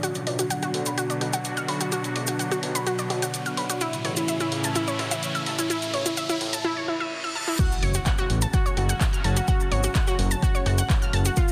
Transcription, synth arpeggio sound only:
0.03 F#4
0.27 D5
0.39 F#4
0.50 F#5
0.63 F#4
0.86 B5
0.98 F#4
1.10 D5
1.21 F#4
1.33 F#5
1.57 F6
1.68 B5
1.81 F#4
1.92 F#4
2.16 D5
2.28 F#4
2.39 F#5
2.52 F#4
2.75 B5
2.87 F#4
2.99 D5
3.10 F#4
3.22 F#5
3.46 F6
3.57 B5
3.70 F#4
3.81 E4
4.05 C#5
4.17 E4
4.28 E5
4.40 E4
4.64 A5
4.76 E4
4.88 C#5
4.99 E4
5.11 E5
5.35 E6
5.46 A5
5.59 E4
5.70 E4
5.94 C#5
6.06 E4
6.17 E5
6.29 E4
6.53 A5
6.64 E4
6.77 C#5
6.88 E4
7.00 E5
7.24 E6
7.35 A5
7.48 E4
7.59 F#4 F#5
7.83 C#5 C#6
7.95 F#4 F#5
8.06 F#5 F#6
8.18 F#4 F#5
8.42 A5 A6
8.53 F#4 F#5
8.66 C#5 C#6
8.77 F#4 F#5
8.89 F#5 F#6
9.13 F6
9.24 A5 A6
9.37 F#4 F#5
9.48 F#4 F#5
9.72 C#5 C#6
9.84 F#4 F#5
9.95 F#5 F#6
10.07 F#4 F#5
10.31 A5 A6
10.42 F#4 F#5
10.55 C#5 C#6
10.66 F#4 F#5
10.78 F#5 F#6
11.02 F6
11.13 A5 A6
11.26 F#4 F#5
11.37 F4 F5

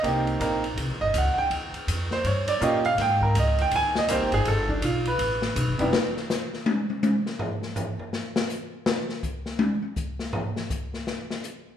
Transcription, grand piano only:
0.03 A#3 C4 D#4 G4
0.40 A#3 C4 D#4 A#4
1.01 D#5
1.18 F#5
1.34 F#5
1.38 G5
2.13 C5
2.27 C#5
2.48 D5
2.61 A#3 C#4 F4 G4 D#5
2.86 F5
3.01 G5
3.23 A#4
3.39 D#5
3.62 G5
3.76 G#5
3.98 D#5
4.08 A#3 C4 D#4 G4 C5
4.34 G#4
4.48 A4
4.69 D4
4.84 F4
5.07 B4
5.78 C3 G3 B3 D4 E4

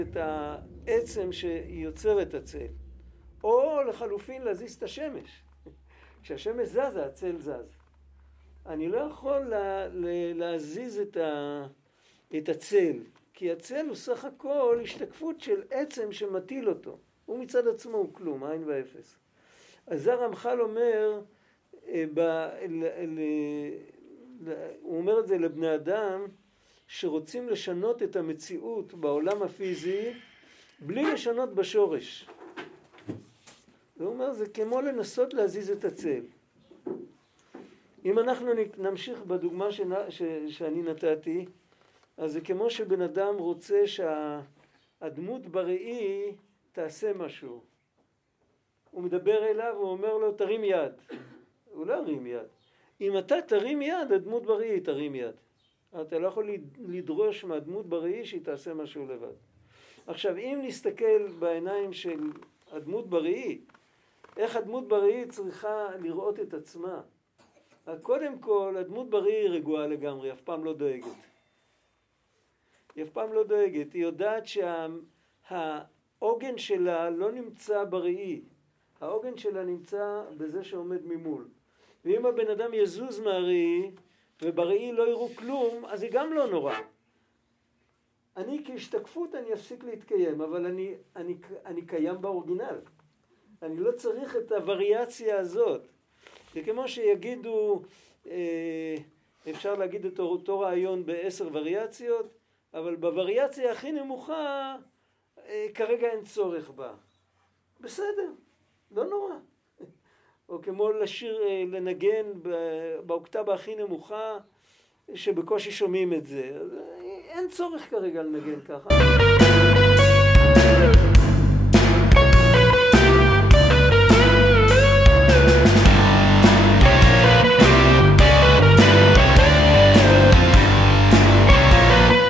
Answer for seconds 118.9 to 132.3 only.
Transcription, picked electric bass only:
Already playing: C#2
119.18 G1
119.39 G1
120.35 C#2
120.93 G1
121.15 G1
122.12 C2
122.33 A#1
122.72 muted picked electric bass stroke
122.93 C2
123.31 G1
123.51 C#2
123.90 G1
124.08 G1
125.06 C#2
125.65 G1
125.85 G1
126.82 C2
127.02 A#1
127.42 muted picked electric bass stroke
127.63 C2
128.00 G1
128.19 C#2
128.59 G1
128.78 G1
129.15 C2
129.37 D2
129.75 G1
130.33 F2
130.54 G1
131.50 C2
131.71 A#1
132.11 muted picked electric bass stroke

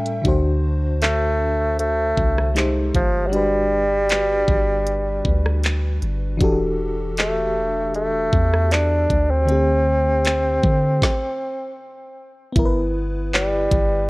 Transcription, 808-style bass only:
0.25 D2
2.17 C2
2.94 G1
4.48 G1
5.25 D2
6.02 G1
6.41 E1
8.33 E2
9.10 D2
10.64 D3
12.56 G1
13.71 G1

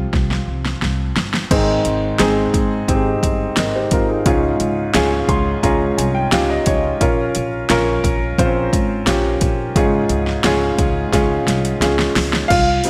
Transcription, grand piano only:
Already playing: F3 G3 C4 F4 F5
1.51 G#2 D#3 C4 D#4 G#4
2.20 C4 D#4 G#4
2.88 C4 D#4 G4
2.95 G#4
3.58 A#4 D#5
3.75 G4 C5
3.93 F4 A#4
4.09 D#4 G#4
4.26 G#2 C#4 F4 G#4
4.95 C#4 F4 G#4
5.29 C6
5.63 C#4 F4 G#4 A#5
5.97 G#5
6.14 G5
6.32 C#4 F4 G4 F5
6.50 D#5
6.67 C#5
7.01 C#4 F4 A#4
7.70 C#4 F4 A#4
8.39 C4 F4 C5
8.45 C#4
9.07 C#4 F4 G4
9.76 G#2 C#4 F4 G#4
10.45 C#4 F4 G#4
11.12 C#4 F4 G#4
11.82 C#4 F4 G#4
12.48 F4 F5
12.84 G3 C4 D#4

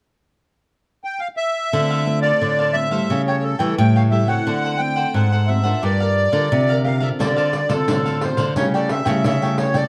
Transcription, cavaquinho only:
1.73 D4 A4 C5 F5
1.90 A4 C5 F5
2.06 muted cavaquinho stroke
2.23 A4 C5 F5
2.41 D4 A4 C5 F5
2.59 A4 C5 F5
2.91 A4 C5 F5
3.10 G4 A4 C#5 G5
3.28 A4 C#5 G5
3.59 A4 C#5 G5
3.96 A4 C#5 G5
4.12 G4 A4 C#5 G5
4.28 A4 C#5 G5
4.47 D4 A4 C5 F#5
4.64 A4 C5 F#5
4.80 muted cavaquinho stroke
4.96 A4 C5 F#5
5.15 D4 A4 C5 F#5
5.32 A4 C5 F#5
5.64 A4 C5 F#5
5.83 G4 A#4 D5 F5
6.00 A#4 D5 F5
6.32 A#4 D5 F5
6.69 A#4 D5 F5
6.84 G4 A#4 D5 F5
7.00 A#4 D5 F5
7.19 D4 A4 C5 F5
7.36 A4 C5 F5
7.52 muted cavaquinho stroke
7.69 A4 C5 F5
7.88 D4 A4 C5 F5
8.06 A4 C5 F5
8.37 A4 C5 F5
8.56 G4 A4 C#5 G5
8.74 A4 C#5 G5
9.05 A4 C#5 G5
9.42 A4 C#5 G5
9.57 G4 A4 C#5 G5
9.74 A4 C#5 G5

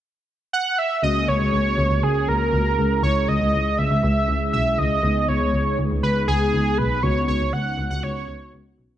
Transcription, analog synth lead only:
0.53 F#5
0.78 E5
1.03 D#5
1.28 C#5
2.03 G#4
2.28 A#4
3.03 C#5
3.28 D#5
3.78 E5
4.53 E5
4.78 D#5
5.28 C#5
6.03 B4
6.28 G#4
6.78 B4
7.03 C#5
7.28 C#5
7.53 F#5
7.90 F#5
8.03 C#5

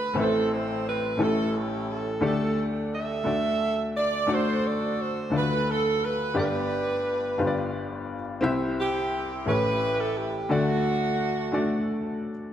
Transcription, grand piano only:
Already playing: D2 D3 A3 D4 F#4 A4 C5 D5
0.14 A1 A2 A3 C4 E4 A4 B4
0.23 C5
1.17 A1 A2 A3 C#4 E4 G4 A4
2.21 D2 D3 A3 D4 G4 A4 D5
3.24 D2 D3 A3 D4 F#4 A4 D5
4.27 A3 D4 F#4 A4 D5
5.30 D2 D3 A3 D4 F4 A4 D5
5.38 F#4
6.34 G1 G2 B3 D4 G4 B4 D5
7.38 G1 G2 D4 F4 G4 B4 C5
7.47 D5
8.41 C2 C3 C4 E4 G4 C5 E5
9.46 A1 A2 C#4 E4 G4 A4 C#5
10.49 D2 D3 A3 D4 F#4 A4 D5
11.52 A3 D4 F#4 A4 D5

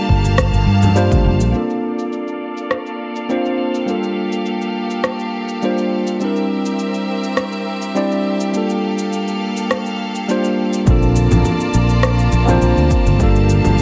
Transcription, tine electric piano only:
Already playing: G3 A#3 D4 F4 A4
0.95 G3 A#3 D4 F4 C5
1.52 A#3 C4 D4 F4
1.57 A4
3.29 A#3 C4 D4 F4 C5
3.86 G3 A#3 D4 F4
3.90 A4
5.62 G3 A#3 D4 F4 C5
6.20 G3 C4 D4 E4
6.25 A#4
7.95 G3 C4 D4 E4 D5
8.53 G3 A#3 D4 F4
8.57 A4
10.28 G3 A#3 D4 F4 C5
10.86 A#3 C4 D4 F4
10.91 A4
12.46 A#3 C4 D4 F4
12.51 C5
13.18 G3 A#3 D4 F4
13.23 A4

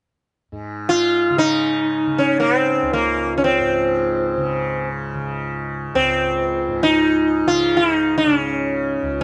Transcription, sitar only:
0.89 F4
1.38 D#4
2.18 C#4
2.40 C4
2.93 A#3
3.38 C#4
3.44 C4
5.95 C4
6.83 D#4
7.48 F4
7.77 E4
7.94 D#4
8.18 D4
8.38 C#4

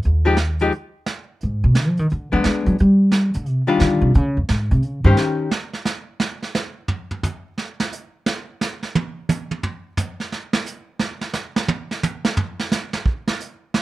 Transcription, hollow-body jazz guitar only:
0.25 F3 G#3 D#4 G4
0.61 F3 G#3 D#4 G4
2.32 G#3 B3 D4
3.67 D#3 G3 D4 F4
5.05 D#3 C#4 G4 C5

